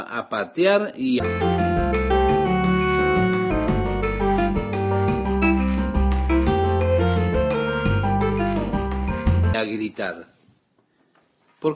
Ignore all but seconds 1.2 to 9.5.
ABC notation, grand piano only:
X:1
M:4/4
L:1/8
Q:1/4=172
K:Dphr
V:1 name="Grand piano"
[A,Ac] [F,Ff]2 [A,Ac]2 [A,Ac]2 [_G,_G_g] | [^F,^F^f]2 [A,Ac] [F,Ff]2 [A,Ac]2 [B,Bd]- | [B,Bd] [G,Gg]2 [B,Bd]2 [B,Bd]2 [G,Gg] | [G,Gg]2 [B,Bc] [G,Gg]2 [B,Bc]2 [A,Ac]- |
[A,Ac] [F,Ff]2 [A,Ac]2 [B,Bc]2 [G,Gg] | [G,Gg]2 [B,Bd] [G,Gg]2 [B,Bc]2 [A,Ac] |]